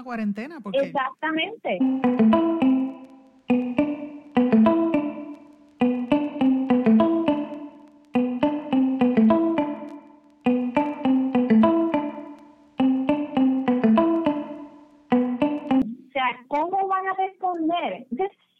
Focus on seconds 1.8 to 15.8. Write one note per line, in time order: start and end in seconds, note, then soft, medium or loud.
1.80 1.96 C4 medium
2.04 2.16 B3 medium
2.19 2.30 A3 medium
2.33 2.55 E4 medium
2.62 2.84 C4 medium
3.50 3.72 B3 medium
3.78 4.00 D4 medium
4.37 4.48 B3 medium
4.52 4.62 A3 medium
4.66 4.88 E4 medium
4.94 5.16 D4 medium
5.81 6.03 B3 medium
6.12 6.33 D4 loud
6.41 6.62 C4 medium
6.70 6.81 B3 medium
6.86 6.96 A3 medium
7.00 7.21 E4 medium
7.28 7.49 D4 medium
8.15 8.37 B3 medium
8.43 8.65 D4 medium
8.73 8.94 C4 medium
9.01 9.13 B3 medium
9.17 9.27 A3 medium
9.30 9.52 E4 medium
9.58 9.81 D4 medium
10.46 10.68 B3 medium
10.77 10.98 D4 medium
11.05 11.27 C4 medium
11.35 11.46 B3 medium
11.50 11.60 A3 medium
11.63 11.85 E4 medium
11.94 12.15 D4 medium
12.80 13.02 C4 medium
13.09 13.31 D4 medium
13.37 13.59 C4 medium
13.68 13.79 B3 medium
13.84 13.93 A3 medium
13.98 14.19 E4 medium
14.26 14.48 D4 medium
15.12 15.34 B3 medium
15.42 15.64 D4 medium
15.71 15.82 C4 medium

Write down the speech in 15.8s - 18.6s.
O sea, ¿cómo van a responder? Entonces,